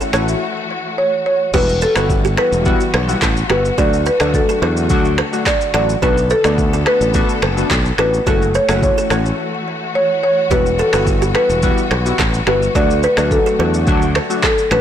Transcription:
Already playing: E3 A3 C#4 E4 F#4 E5
0.01 A4, shaker
0.13 A1 A3 C#4 E4 F#4 C#5, finger snap, cross-stick, shaker
0.28 shaker
0.98 C#5
1.26 C#5
1.54 E1 E3 G3 B3 E4 F#4 G4 B4, kick, crash, shaker
1.69 shaker
1.81 A4, shaker
1.96 G1 G3 B3 E4 F#4 B4, finger snap, cross-stick, shaker
2.10 kick, shaker
2.25 G4, shaker
2.37 G3 B3 E4 F#4 B4, finger snap, cross-stick
2.52 E1, shaker
2.65 G3 B3 E4 F#4, kick, shaker
2.80 shaker
2.94 B1 B4, finger snap, cross-stick
3.08 G3 B3 E4 F#4, shaker
3.22 A1 A4, kick, clap, shaker
3.37 shaker
3.50 G1 G3 B3 E4 F#4 G4 B4, finger snap, cross-stick
3.65 shaker
3.78 D2 D3 F#3 A3 D4 F#4 A4 D5, kick, shaker
3.93 shaker
4.06 B4, shaker
4.20 D2 F#3 A3 D4 F#4 D5, finger snap, cross-stick, shaker
4.34 A4, kick, shaker
4.49 A4, shaker
4.62 E2 F#3 A3 D4 F#4 B4
4.77 shaker
4.90 D2 F#3 A3 D4 F#4, kick, shaker
5.05 shaker
5.18 B4, finger snap, cross-stick
5.32 F#3 A3 D4 F#4, shaker
5.46 A4 D5, finger snap, kick, cross-stick, clap, shaker
5.61 shaker
5.74 A1 F#3 A3 D4 F#4 A4 D5, finger snap, cross-stick
5.89 shaker
6.02 B1 D3 A3 B3 D4 F#4 A4 B4, kick, shaker
6.18 shaker
6.30 A4 B4, shaker
6.44 D2 A3 B3 D4 F#4 D5, finger snap, cross-stick, shaker
6.58 kick, shaker
6.73 A4, shaker
6.86 A3 B3 D4 F#4 B4, finger snap, cross-stick
7.01 A1, shaker
7.14 A3 B3 D4 F#4, kick, shaker
7.29 shaker
7.42 F#1 B4, finger snap, cross-stick
7.57 A3 B3 D4 F#4, shaker
7.70 B1 A4, kick, clap, shaker
7.85 shaker
7.98 A1 A3 B3 D4 F#4 A4 B4, finger snap, cross-stick
8.14 shaker
8.26 F#1 E3 A3 C#4 E4 F#4 A4, kick, shaker
8.42 shaker
8.54 B4 C#5, shaker
8.69 F#1 A3 C#4 E4 F#4 C#5, finger snap, cross-stick, shaker
8.82 C#5, kick, shaker
8.98 A4, shaker
9.10 A1 A3 C#4 E4 F#4 C#5, finger snap, cross-stick, shaker
9.26 shaker
9.95 C#5
10.24 C#5
10.51 E1 G3 B3 E4 F#4 G4 B4, kick, shaker
10.66 shaker
10.79 A4, shaker
10.93 G1 G3 B3 E4 F#4 B4, finger snap, cross-stick, shaker
11.07 kick, shaker
11.22 G4, shaker
11.35 G3 B3 E4 F#4 B4, finger snap, cross-stick
11.50 E1, shaker
11.63 G3 B3 E4 F#4, kick, shaker
11.78 shaker
11.91 B1 B4, finger snap, cross-stick
12.05 G3 B3 E4 F#4, shaker
12.19 A1 A4, kick, clap, shaker
12.34 shaker
12.47 G1 G3 B3 E4 F#4 G4 B4, finger snap, cross-stick
12.62 shaker
12.75 D2 D3 F#3 A3 D4 F#4 A4 D5, kick, shaker
12.90 shaker
13.03 B4, shaker
13.17 D2 F#3 A3 D4 F#4 D5, finger snap, cross-stick, shaker
13.31 A4, kick, shaker
13.46 A4, shaker
13.59 E2 F#3 A3 D4 F#4 B4
13.74 shaker
13.87 D2 F#3 A3 D4 F#4, kick, shaker
14.02 shaker
14.15 B4, finger snap, cross-stick
14.30 F#3 A3 D4 F#4, shaker
14.43 A4, finger snap, kick, cross-stick, clap, shaker
14.58 shaker
14.71 A1 F#3 A3 D4 F#4 A4 B4, finger snap, cross-stick

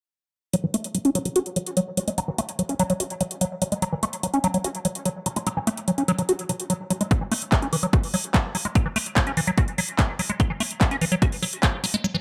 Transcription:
0.53 F#3, closed hi-hat
0.64 E3
0.74 A3, closed hi-hat
0.84 closed hi-hat
0.95 F#3, closed hi-hat
1.05 C#4, closed hi-hat
1.15 F#3, closed hi-hat
1.25 F#3, closed hi-hat
1.36 F#4, closed hi-hat
1.46 closed hi-hat
1.56 F#3, closed hi-hat
1.67 closed hi-hat
1.77 F#3, closed hi-hat
1.97 F#3, closed hi-hat
2.08 G#3, closed hi-hat
2.18 F#3, closed hi-hat
2.28 E3
2.38 A3, closed hi-hat
2.49 closed hi-hat
2.59 F#3, closed hi-hat
2.69 C#4, closed hi-hat
2.79 F#3, closed hi-hat
2.90 F#3, closed hi-hat
3.00 F#4, closed hi-hat
3.10 closed hi-hat
3.21 F#3, closed hi-hat
3.31 closed hi-hat
3.41 F#3, closed hi-hat
3.62 F#3, closed hi-hat
3.72 G#3, closed hi-hat
3.82 F#3, closed hi-hat
3.93 E3
4.03 A3, closed hi-hat
4.13 closed hi-hat
4.23 F#3, closed hi-hat
4.34 C#4, closed hi-hat
4.44 F#3, closed hi-hat
4.54 F#3, closed hi-hat
4.64 F#4, closed hi-hat
4.75 closed hi-hat
4.85 F#3, closed hi-hat
4.95 closed hi-hat
5.05 F#3, closed hi-hat
5.26 F#3, closed hi-hat
5.36 G#3, closed hi-hat
5.47 F#3, closed hi-hat
5.57 E3
5.67 A3, closed hi-hat
5.77 closed hi-hat
5.88 F#3, closed hi-hat
5.98 C#4, closed hi-hat
6.08 F#3, closed hi-hat
6.18 F#3, closed hi-hat
6.29 F#4, closed hi-hat
6.39 closed hi-hat
6.49 F#3, closed hi-hat
6.60 closed hi-hat
6.70 F#3, closed hi-hat
6.90 F#3, closed hi-hat
7.01 G#3, closed hi-hat
7.11 F#3, kick, closed hi-hat
7.21 E3
7.32 A3, open hi-hat
7.42 closed hi-hat
7.52 F#3, kick, clap, closed hi-hat
7.62 C#4, closed hi-hat
7.73 E3, open hi-hat
7.83 F#3, closed hi-hat
7.93 F#4, kick, closed hi-hat
8.03 open hi-hat
8.14 F#3, open hi-hat
8.24 closed hi-hat
8.34 F#3, kick, clap, closed hi-hat
8.55 F#3, open hi-hat
8.65 G#3, closed hi-hat
8.75 F#3, kick, closed hi-hat
8.86 E3
8.96 A3, open hi-hat
9.06 closed hi-hat
9.16 F#3, kick, clap, closed hi-hat
9.27 C#4, closed hi-hat
9.37 E3, open hi-hat
9.47 F#3, closed hi-hat
9.58 F#4, kick, closed hi-hat
9.68 closed hi-hat
9.78 F#3, open hi-hat
9.88 closed hi-hat
9.99 F#3, kick, clap, closed hi-hat
10.19 F#3, open hi-hat
10.29 G#3, closed hi-hat
10.40 F#3, kick, closed hi-hat
10.50 E3
10.60 A3, open hi-hat
10.71 closed hi-hat
10.81 F#3, kick, clap, closed hi-hat
10.91 C#4, closed hi-hat
11.01 E3, open hi-hat
11.12 F#3, closed hi-hat
11.22 F#4, kick, closed hi-hat
11.32 open hi-hat
11.42 F#3, open hi-hat
11.53 closed hi-hat
11.63 F#3, kick, clap, closed hi-hat
11.84 F#3, open hi-hat
11.94 G#3, closed hi-hat
12.04 F#3
12.14 E3

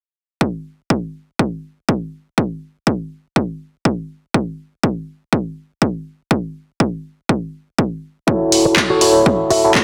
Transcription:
0.41 kick
0.90 kick
1.39 kick
1.89 kick
2.38 kick
2.87 kick
3.36 kick
3.85 kick
4.34 kick
4.83 kick
5.33 kick
5.82 kick
6.31 kick
6.80 kick
7.29 kick
7.78 kick
8.27 E4 F#4 A4 C#5, kick
8.52 open hi-hat
8.65 muted clean electric guitar stroke
8.76 muted clean electric guitar stroke, kick, clap
8.90 F#4 A4 C#5
9.01 E4 F#4 A4 C#5, open hi-hat
9.26 kick
9.50 F#4 A4 E5, open hi-hat
9.64 E4 F#4 A4 C#5
9.75 kick, clap

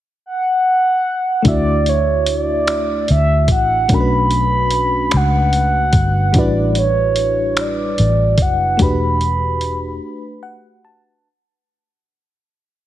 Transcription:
0.26 F#5
1.42 D2 A3 D4 E4, kick, closed hi-hat
1.47 F#4 D5 E5
1.86 C#5, closed hi-hat
2.26 D5, closed hi-hat
2.67 finger snap, closed hi-hat
3.08 D2 E5, closed hi-hat
3.48 A1 F#5, kick, closed hi-hat
3.88 B1 A3 C#4 D4, kick, closed hi-hat
3.92 F#4 A#4 B5
4.00 B4
4.31 closed hi-hat
4.71 closed hi-hat
5.11 C#2, finger snap, closed hi-hat
5.17 F#5
5.53 closed hi-hat
5.93 G1, kick, closed hi-hat
6.33 A1 G3 C#4 E4, kick, closed hi-hat
6.37 D4 F#4 B4 D5
6.75 C#5, closed hi-hat
7.16 closed hi-hat
7.57 finger snap, closed hi-hat
7.61 D5
7.98 A1, closed hi-hat
8.38 F#1, kick, closed hi-hat
8.42 F#5
8.77 E1 A3 D4 F#4, kick, closed hi-hat
8.82 G4 B4 B5
9.21 closed hi-hat
9.61 closed hi-hat
10.43 F#5
10.85 A5

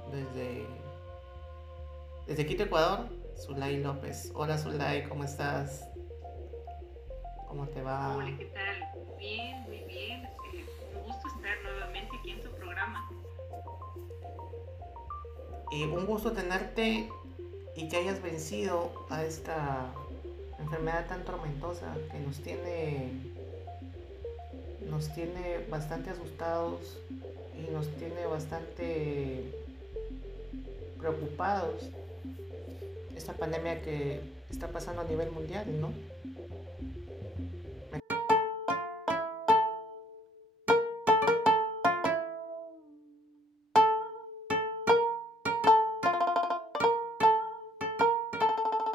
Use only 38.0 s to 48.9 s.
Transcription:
Already playing: A#4
38.10 A#4
38.29 A4
38.68 F4
39.08 E4
39.48 A4
40.68 A#4
41.07 A4
41.22 D5
41.27 A#4
41.46 A4
41.85 F4
42.04 E4
42.71 D#4
42.87 D4
43.76 A4
44.50 A4
44.87 A#4
45.45 A#4
45.64 A4
46.03 F4
46.13 F4
46.20 F4
46.27 F4
46.35 E4 F4
46.43 F4
46.50 F4
46.75 D5
46.80 A#4
47.20 A4
47.81 A4
47.99 A#4
48.33 A#4
48.40 A4
48.49 A4
48.57 A4
48.65 A4
48.72 A4
48.80 A4
48.86 A4

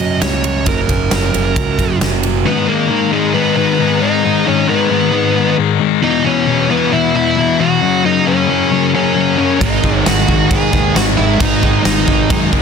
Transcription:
Already playing: F#2 C#3 F#3 A#3 F#4 D#5
0.00 F#2 C#4
0.21 C#2 A#3 C#5, snare, ride
0.44 F#3 C#5, ride
0.66 F#1 F#2 C#3 F#3 A#4, kick, ride
0.89 F#1 C#3, kick, ride
1.11 F#1 F#3, snare, ride
1.34 F#1 A#3, ride
1.56 C#2 F#4, kick, ride
1.78 F#2 C#4, kick, ride
2.01 F#1 A#3, snare, ride
2.23 F#3, ride
2.45 G#2 D#3 G#3 B3 G#4 B4 A#5
2.67 G#2 D#3 G#3 A#3 A#4
2.89 G#2 D#3 G#3
3.12 G#2 D#3 G#3 G#4
3.34 G#2 D#3 G#3 B3 B4
3.56 G#2 D#3 G#3 B3 B4
3.79 G#2 D#3 G#3
4.01 G#2 D#3 G#3 D#4 D#5
4.24 G#2 D#3 G#3
4.46 G#2 D#3 G#3 C#4 C#5
4.68 G#2 D#3 G#3 B3 B4
4.90 G#2 D#3 G#3
5.12 G#2 D#3 G#3
5.35 G#2 D#3 G#3
5.57 G#2 D#3 G#3
5.80 G#2 D#3 G#3
6.03 E2 B2 E3 D#4 E4 F#4 D#5
6.24 E2 B2 E3 C#4 C#5
6.47 E2 B2 E3
6.69 E2 B2 E3 B3 B4
6.92 E2 B2 E3 E4 E5
7.14 E2 B2 E3 E4 E5
7.37 E2 B2 E3
7.59 E2 B2 E3 F#4 F#5
7.81 F#2 C#3 F#3 C#4 G#4 A#4
8.04 F#2 C#3 F#3 D#4 D#5
8.26 F#2 C#3 F#3 C#4 C#5
8.48 F#2 C#3 F#3
8.71 F#2 C#3 F#3
8.94 F#2 C#3 F#3 C#4 C#5
9.16 F#2 C#3 F#3
9.38 F#2 C#3 F#3
9.61 G#1 G#2 D#3 G#3 D#4 B4 D#5, kick, crash
9.83 G#1 G#2 D#3 G#3, kick
10.05 G#1 G#2 D#3 G#3 F#4 F#5, snare, crash
10.18 snare
10.28 G#1 G#2 D#3 G#3, kick
10.49 G#2 D#3 G#3 G#4 G#5, kick, crash
10.72 D#2 G#2 D#3 G#3, kick
10.94 G#1 G#2 D#3 G#3 F#4 F#5, snare, crash
11.17 G#1 G#2 D#3 G#3 E4 E5
11.39 G#1 G#2 D#3 G#3 D#4 G#4 D#5, kick, crash
11.62 G#2 D#3 G#3, kick
11.84 G#1 G#2 D#3 G#3 D#4 D#5, snare, crash
12.08 G#1 G#2 D#3 G#3, kick
12.30 F#2 G#2 D#3 G#3, kick, crash
12.52 G#1 G#2 D#3 G#3, kick

